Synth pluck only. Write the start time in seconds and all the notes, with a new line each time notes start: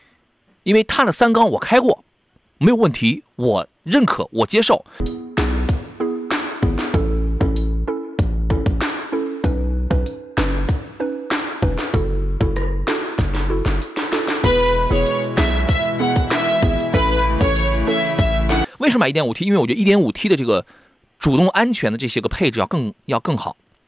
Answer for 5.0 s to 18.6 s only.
5.37 B3 E4 G#4
6.00 B3 E4 G#4
6.62 B3 E4 G#4
6.94 C#4 E4 A4
7.40 C#4 E4 A4
7.87 C#4 E4 A4
8.50 C#4 E4 A4
9.12 C#4 E4 A4
9.44 C#4 D#4 B4
9.90 C#4 D#4 B4
10.37 C#4 D#4 B4
11.00 C#4 D#4 B4
11.62 C#4 D#4 B4
11.93 E4 F#4 A4
12.40 E4 F#4 A4
12.87 E4 F#4 A4
13.50 E4 F#4 A4
14.12 E4 F#4 A4
14.43 B3 E4 G#4
14.90 B3 E4 G#4
15.37 B3 E4 G#4
16.00 B3 E4 G#4
16.62 B3 E4 G#4
16.94 C#4 E4 A4
17.40 C#4 E4 A4
17.87 C#4 E4 A4
18.50 C#4 E4 A4